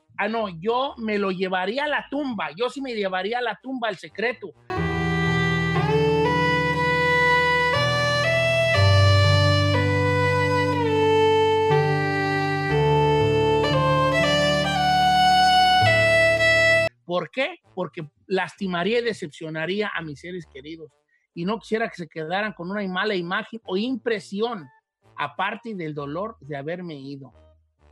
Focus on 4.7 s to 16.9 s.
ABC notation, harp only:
X:1
M:4/4
L:1/8
Q:1/4=60
K:D
V:1 name="Harp" clef=bass
E,, B,, D, G,3 B,,2 | G,, D, B, D3 D,2 | D,, A,, D, F,3 A,,2 |]